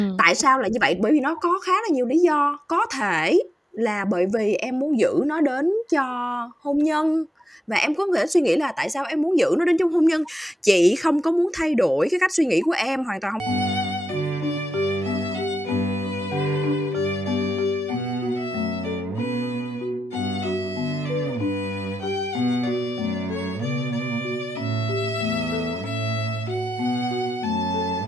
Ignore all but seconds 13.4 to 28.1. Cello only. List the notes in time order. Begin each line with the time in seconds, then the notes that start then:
13.46 G2
14.10 D3
14.73 G2
15.67 G2
16.31 D3
16.95 G2
17.91 B2
18.53 F#2
19.18 B2
20.14 G2
20.77 D3
21.40 G2
22.35 B2
22.98 F#2
23.61 B2
24.57 A2
25.20 E2
25.84 A2
26.79 B2
27.43 F#2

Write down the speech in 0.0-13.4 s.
tại sao lại như vậy? Bởi vì nó có khá là nhiều lý do. Có thể là bởi vì em muốn giữ nó đến cho hôn nhân và em có thể suy nghĩ là tại sao em muốn giữ nó đến trong hôn nhân? Chị không có muốn thay đổi cái cách suy nghĩ của em hoàn toàn không